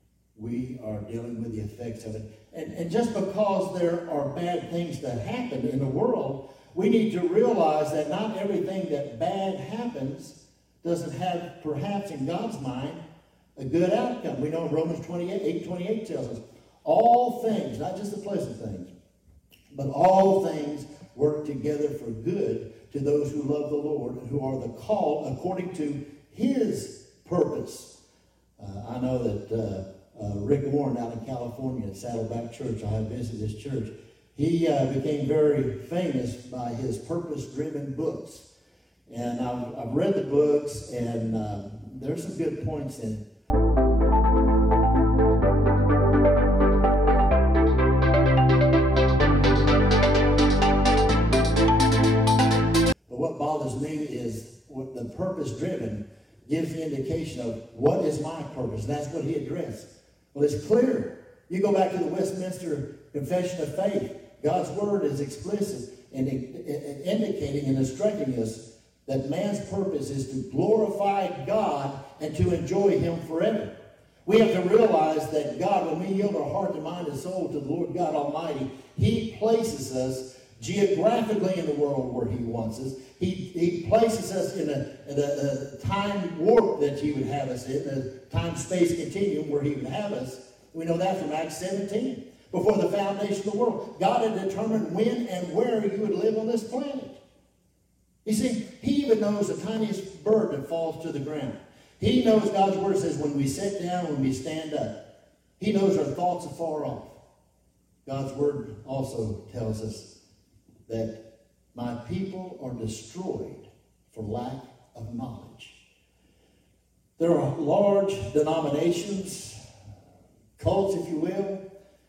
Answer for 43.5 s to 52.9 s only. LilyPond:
<<
  \new Staff \with { instrumentName = "Marimba" } { \time 4/4 \key g \major \tempo 4 = 127 r8 e''16 r8 a''16 a''16 r8. a''16 g''4~ g''16 | r4. r16 d''16 r4 g''8 g''16 g''16 | e''16 r4. d''16 r16 g''16 r16 d''4~ d''16 | r4. r16 d''16 r4 g''8 g''16 g''16 |
r8 e''16 r8 a''16 a''16 r8. a''16 g''4~ g''16 | }
  \new Staff \with { instrumentName = "Supersaw synth" } { \time 4/4 \key g \major <c' e' a'>16 r16 <c' e' g'>8 <c' e' a'>8 <c' e' a'>16 <c' e' a'>16 <c' e' a'>16 r16 <c' e' a'>16 r16 <c' e' a'>8 <c' e' a'>16 r16 | <b d' g' a' d''>16 r16 <b d' g' a' b'>8 <b d' g' a' d''>8 <b d' g' a' d''>16 <b d' g' a' d''>16 <b d' g' a' d''>16 r16 <b d' g' a' d''>16 r16 <b d' g' a' d''>8 <b d' g' a' d''>16 r16 | <e' g' c''>16 r16 <e' g' a'>8 <e' g' c''>8 <e' g' c''>16 <e' g' c''>16 <e' g' c''>16 r16 <e' g' c''>16 r16 <e' g' c''>8 <e' g' c''>16 r16 | <b d' g' a' d''>16 r16 <b d' g' a' b'>8 <b d' g' a' d''>8 <b d' g' a' d''>16 <b d' g' a' d''>16 <b d' g' a' d''>16 r16 <b d' g' a' d''>16 r16 <b d' g' a' d''>8 <b d' g' a' d''>16 r16 |
<c' e' a'>16 r16 <c' e' g'>8 <c' e' a'>8 <c' e' a'>16 <c' e' a'>16 <c' e' a'>16 r8 <c' e' b'>16 <c' e' a'>16 r16 <c' e' c''>16 <c' e' c''>16 | }
  \new Staff \with { instrumentName = "Analog synth pad" } { \time 4/4 \key g \major <a c' e'>1 | <g d' a' b'>1 | <c c' e' g'>1 | <g d' a' b'>1 |
<a c' e'>1 | }
  \new Staff \with { instrumentName = "Analog synth bass" } { \clef bass \time 4/4 \key g \major a,,1 | g,,1 | c,1 | g,,1 |
a,,1 | }
  \new DrumStaff \with { instrumentName = "Drums" } \drummode { \time 4/4 tamb8 tamb16 tamb16 tamb8 tamb16 tamb16 tamb8 tamb16 tamb16 tamb8 tamb16 tamb16 | tamb8 tamb16 tamb16 tamb8 tamb16 tamb16 tamb8 tamb16 tamb16 tamb8 tamb16 tamb16 | tamb8 tamb16 tamb16 tamb8 tamb16 tamb16 tamb8 tamb16 tamb16 tamb8 tamb16 tamb16 | tamb8 tamb16 tamb16 tamb8 tamb16 tamb16 tamb8 tamb16 tamb16 tamb8 tamb16 tamb16 |
tamb8 tamb16 tamb16 tamb8 tamb16 tamb16 tamb8 tamb16 tamb16 tamb8 tamb16 tamb16 | }
>>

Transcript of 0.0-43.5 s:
We are dealing with the effects of it. And, and just because there are bad things that happen in the world, we need to realize that not everything that bad happens doesn't have, perhaps in God's mind, a good outcome. We know in Romans 28, 8, 28 tells us, all things, not just the pleasant things, but all things work together for good to those who love the Lord and who are the called according to his purpose. Uh, I know that uh, uh, Rick Warren out in California at Saddleback Church, I have visited his church, he uh, became very famous by his purpose driven books. And I've, I've, read the books, and uh, there's some good points in.